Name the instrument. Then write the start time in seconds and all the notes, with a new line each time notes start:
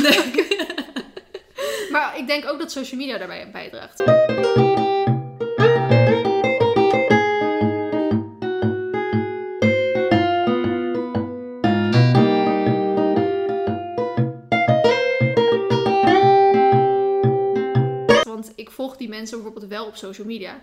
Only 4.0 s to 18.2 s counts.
steel-string acoustic guitar
4.06 C3 D#5
4.29 C5
4.38 G4
4.43 A#4
4.56 C3 G4
4.77 G4
5.07 C3
5.40 A#4
5.58 C3 A#4
5.75 G4
5.89 A#2 C5
6.07 G#2 A#4
6.25 G4
6.44 C5
6.60 G#2 A#4
6.76 G4
6.93 C5
7.10 G#2 G#4
7.41 D#4
7.61 G#2
7.92 D#4
8.11 G#2
8.42 F#4
8.62 G#2
8.94 G#4
9.13 G#2
9.62 G#2 C5
9.95 F#4
10.11 G2 F4
10.47 B3
10.64 G2
10.94 B4
11.15 G2
11.64 G#2 F4
11.92 B2 G4
12.14 C3 G3 A#3 D#4 G4
12.46 D#4
12.66 C3
12.97 D#4
13.16 G2 F4
13.49 F4
13.67 G2
13.98 B4
14.17 C3
14.52 F5
14.67 C3 D#5
14.84 C5
15.20 C3
15.37 A#4
15.52 G4
15.70 C3 A#4
15.86 G4
16.03 C4 G4
16.22 C3
16.54 C4
16.72 C3
17.23 C3
17.55 C4
17.75 C3
18.09 C5 D#5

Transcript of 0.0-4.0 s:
Nee. Maar ik denk ook dat social media daarbij bijdraagt.